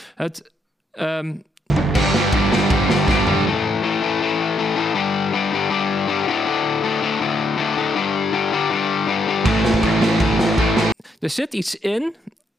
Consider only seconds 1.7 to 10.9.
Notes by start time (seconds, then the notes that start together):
1.76 G1 G2 D3, floor tom
1.94 G1 G2 D3 G3, kick, crash
2.14 G1 G2 D3 G3, snare
2.32 G1 G2 D3 G3, kick, ride
2.52 G2 D3 G3, snare
2.70 G1 G2 D3 G3, kick, ride
2.89 G1 G2 D3 G3, snare
3.08 G1 G2 D3 G3, kick, snare
3.27 G1 G2 D3 G3, floor tom
3.46 A2 E3 A3
3.83 A2 E3 A3
4.02 A2 E3 A3
4.21 A2 E3 A3
4.58 A2 E3 A3
4.76 A2 E3 A3
4.94 G2 D3 G3
5.33 G2 D3 G3
5.53 G2 D3 G3
5.70 G2 D3 G3
6.08 G2 D3 G3
6.27 D2 A2 D3
6.46 D2 A2 D3
6.83 D2 A2 D3
7.02 D2 A2 D3
7.20 D2 A2 D3
7.57 D2 A2 D3
7.76 D2 A2 D3
7.95 G2 D3 G3
8.32 G2 D3 G3
8.52 G2 D3 G3
8.70 G2 D3 G3
9.07 G2 D3 G3
9.27 G2 D3 G3
9.45 A1 A2 E3 A3, kick, crash
9.65 snare
9.74 kick
9.83 A1 A2 E3 A3, kick, crash
10.02 A1 A2 E3 A3, snare
10.20 G1 A2 E3 A3, kick, crash
10.39 A1, snare
10.58 A1 A2 E3 A3, kick, crash
10.77 A1 A2 E3 A3, snare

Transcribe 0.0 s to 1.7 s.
Het, um,